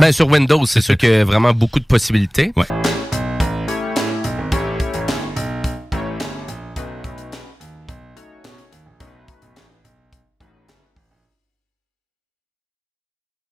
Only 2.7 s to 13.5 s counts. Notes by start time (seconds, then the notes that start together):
Already playing: A1 A3 C#4 E4 G4 C#5
2.84 snare, clap, closed hi-hat
3.12 B1, closed hi-hat
3.40 A1, kick, closed hi-hat
3.68 A3 C#4 E4 G4 C#5, closed hi-hat
3.96 A2, snare, clap, closed hi-hat
4.24 B1, closed hi-hat
4.38 G#1
4.52 A1 A3 C#4 E4 G4 C#5, kick, closed hi-hat
4.80 kick, closed hi-hat
4.94 A1, closed hi-hat
5.08 G1, snare, clap, closed hi-hat
5.36 B1, closed hi-hat
5.64 kick, closed hi-hat
5.92 A1 A3 C#4 E4 G4 C#5, kick, closed hi-hat
6.20 G1, snare, clap, closed hi-hat
6.48 A#1, closed hi-hat
6.76 B1 A3 C#4 D#4 F#4 B4, kick, closed hi-hat
7.04 B1, kick, closed hi-hat
7.18 closed hi-hat
7.32 snare, clap, closed hi-hat
7.60 D#2, closed hi-hat
7.88 B1, kick, closed hi-hat
8.16 A3 C#4 D#4 F#4 C#5, closed hi-hat
8.44 B2, snare, clap, closed hi-hat
8.58 closed hi-hat
8.72 D#2, closed hi-hat
8.86 A#1
9.00 B1 A3 C#4 D#4 F#4 A#4, kick, closed hi-hat
9.07 B4
9.28 kick, closed hi-hat
9.42 B1, closed hi-hat
9.56 A1, snare, clap, closed hi-hat
9.84 B1, closed hi-hat
10.13 kick, closed hi-hat
10.40 A1 A3 C#4 D#4 F#4 B4, kick, closed hi-hat
10.68 F#1, snare, clap, closed hi-hat
10.96 A1, kick, open hi-hat
11.11 A#1